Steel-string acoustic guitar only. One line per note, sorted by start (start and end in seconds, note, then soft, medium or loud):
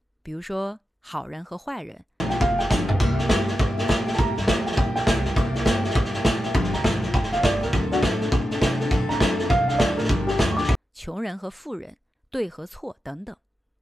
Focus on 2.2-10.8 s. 2.20 2.30 G2 medium
2.20 2.30 D3 medium
2.20 2.30 F3 medium
2.20 2.30 B3 medium
2.29 2.39 F3 soft
2.29 2.40 B3 soft
2.29 2.41 F4 medium
2.29 2.41 G4 medium
2.40 2.59 F3 medium
2.40 2.59 B3 medium
2.40 2.58 F4 medium
2.40 2.57 G4 medium
2.58 2.70 F3 soft
2.58 2.70 B3 soft
2.58 2.70 F4 medium
2.58 2.70 G4 medium
2.70 2.89 G2 medium
2.70 2.89 D3 medium
2.70 2.89 F3 medium
2.70 2.88 B3 loud
2.70 2.87 F4 medium
2.70 2.86 G4 medium
2.87 3.00 F3 soft
2.87 3.01 B3 soft
2.87 3.00 F4 medium
2.87 3.00 G4 soft
3.00 3.19 C3 loud
3.00 3.19 G3 medium
3.00 3.19 A#3 loud
3.00 3.18 E4 loud
3.00 3.17 G4 loud
3.19 3.29 A#3 soft
3.19 3.29 E4 medium
3.19 3.30 G4 medium
3.29 3.48 C3 medium
3.29 3.48 G3 loud
3.29 3.48 A#3 medium
3.29 3.47 E4 loud
3.29 3.46 G4 loud
3.47 3.58 A#3 medium
3.47 3.60 E4 medium
3.47 3.59 G4 medium
3.59 3.77 G3 medium
3.59 3.78 A#3 medium
3.59 3.78 E4 medium
3.59 3.77 G4 medium
3.78 3.88 A#3 medium
3.78 3.88 E4 medium
3.78 3.88 G4 medium
3.88 4.07 C3 medium
3.88 4.07 G3 medium
3.88 4.07 A#3 loud
3.88 4.07 E4 loud
3.88 4.05 G4 loud
4.06 4.18 A#3 medium
4.06 4.18 E4 medium
4.06 4.18 G4 medium
4.17 4.36 C3 medium
4.17 4.36 G3 medium
4.17 4.37 A#3 medium
4.17 4.36 E4 medium
4.17 4.35 G4 medium
4.36 4.48 A#3 soft
4.36 4.48 E4 soft
4.36 4.48 G4 medium
4.48 4.66 C3 medium
4.48 4.67 G3 medium
4.48 4.67 A#3 medium
4.48 4.67 E4 medium
4.48 4.65 G4 medium
4.66 4.77 A#3 soft
4.66 4.78 E4 soft
4.66 4.78 G4 medium
4.77 4.96 G3 medium
4.77 4.96 A#3 medium
4.77 4.96 E4 medium
4.77 4.95 G4 medium
4.96 5.07 A#3 soft
4.96 5.08 E4 soft
4.96 5.07 G4 medium
5.08 5.26 C3 medium
5.08 5.26 G3 medium
5.08 5.26 A#3 medium
5.08 5.26 E4 medium
5.08 5.24 G4 medium
5.26 5.37 A#3 soft
5.26 5.37 E4 soft
5.26 5.37 G4 medium
5.37 5.55 C3 loud
5.37 5.55 G3 loud
5.37 5.56 A#3 loud
5.37 5.55 E4 loud
5.37 5.53 G4 loud
5.54 5.65 A#3 soft
5.54 5.66 E4 medium
5.54 5.66 G4 medium
5.65 5.84 C3 loud
5.65 5.84 G3 loud
5.65 5.85 A#3 medium
5.65 5.84 E4 loud
5.65 5.82 G4 loud
5.83 5.94 A#3 soft
5.83 5.95 E4 medium
5.83 5.95 G4 medium
5.95 6.13 G3 medium
5.95 6.14 A#3 medium
5.95 6.13 E4 medium
5.95 6.12 G4 medium
6.13 6.25 A#3 soft
6.13 6.25 E4 medium
6.13 6.25 G4 medium
6.24 6.43 C3 medium
6.24 6.43 G3 medium
6.24 6.44 A#3 loud
6.24 6.43 E4 loud
6.24 6.41 G4 loud
6.42 6.54 A#3 soft
6.42 6.55 E4 medium
6.42 6.54 G4 medium
6.54 6.73 G2 medium
6.54 6.73 D3 loud
6.54 6.73 F3 loud
6.54 6.73 B3 loud
6.54 6.72 F4 medium
6.54 6.71 G4 loud
6.72 6.84 F3 soft
6.72 6.84 B3 soft
6.72 6.84 F4 soft
6.72 6.84 G4 medium
6.84 7.03 G2 medium
6.84 7.03 D3 medium
6.84 7.03 F3 medium
6.84 7.02 B3 medium
6.84 7.01 F4 medium
6.84 7.00 G4 medium
7.02 7.13 F3 medium
7.02 7.14 B3 soft
7.02 7.14 F4 medium
7.02 7.14 G4 medium
7.14 7.32 F3 medium
7.14 7.33 B3 medium
7.14 7.31 F4 medium
7.14 7.30 G4 medium
7.32 7.43 F3 soft
7.32 7.43 B3 soft
7.32 7.43 F4 soft
7.32 7.43 G4 medium
7.43 7.62 G2 medium
7.43 7.62 D3 medium
7.43 7.62 F3 medium
7.43 7.61 B3 medium
7.43 7.61 F4 medium
7.43 7.60 G4 medium
7.61 7.73 F3 soft
7.61 7.74 B3 soft
7.61 7.73 F4 medium
7.61 7.73 G4 medium
7.73 7.91 D3 medium
7.73 7.92 F#3 medium
7.73 7.92 C4 medium
7.73 7.91 D4 medium
7.73 7.90 A4 medium
7.91 8.02 C4 soft
7.91 8.03 D4 soft
7.91 8.03 A4 medium
8.03 8.21 D3 medium
8.03 8.21 F#3 medium
8.03 8.21 C4 medium
8.03 8.21 D4 medium
8.03 8.20 A4 medium
8.21 8.32 C4 medium
8.21 8.32 D4 medium
8.21 8.32 A4 medium
8.32 8.50 F#3 medium
8.32 8.51 C4 medium
8.32 8.51 D4 medium
8.32 8.50 A4 medium
8.51 8.61 C4 soft
8.51 8.61 D4 medium
8.51 8.62 A4 medium
8.61 8.80 D3 medium
8.61 8.80 F#3 medium
8.61 8.80 C4 loud
8.61 8.80 D4 loud
8.61 8.79 A4 loud
8.80 8.91 C4 medium
8.80 8.91 D4 medium
8.80 8.91 A4 medium
8.91 9.10 D3 medium
8.91 9.10 F#3 medium
8.91 9.10 C4 medium
8.91 9.09 D4 medium
8.91 9.08 A4 loud
9.09 9.20 C4 soft
9.09 9.21 D4 medium
9.09 9.21 A4 medium
9.21 9.39 D3 medium
9.21 9.39 F#3 medium
9.21 9.39 C4 medium
9.21 9.39 D4 medium
9.21 9.37 A4 medium
9.38 9.49 C4 soft
9.38 9.50 D4 medium
9.38 9.50 A4 medium
9.49 9.68 F#3 medium
9.49 9.69 C4 medium
9.49 9.69 D4 medium
9.49 9.67 A4 medium
9.68 9.79 C4 soft
9.68 9.79 D4 medium
9.68 9.80 A4 medium
9.79 9.98 D3 medium
9.79 9.98 F#3 medium
9.79 9.98 C4 medium
9.79 9.98 D4 loud
9.79 9.96 A4 medium
9.97 10.10 C4 soft
9.97 10.10 D4 medium
9.97 10.09 A4 medium
10.09 10.28 G2 medium
10.09 10.28 D3 medium
10.09 10.28 F3 medium
10.09 10.28 B3 medium
10.09 10.27 D4 medium
10.09 10.26 G4 loud
10.27 10.38 F3 soft
10.27 10.38 B3 soft
10.27 10.38 D4 soft
10.27 10.39 G4 medium
10.38 10.57 G2 medium
10.38 10.57 D3 medium
10.38 10.57 F3 medium
10.38 10.57 B3 medium
10.38 10.56 D4 medium
10.38 10.55 G4 medium
10.56 10.67 F3 soft
10.56 10.68 B3 medium
10.56 10.68 D4 medium
10.56 10.68 G4 medium
10.68 10.75 F3 medium
10.68 10.75 B3 medium
10.68 10.75 D4 medium
10.68 10.75 G4 medium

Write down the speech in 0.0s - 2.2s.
比如说好人和坏人、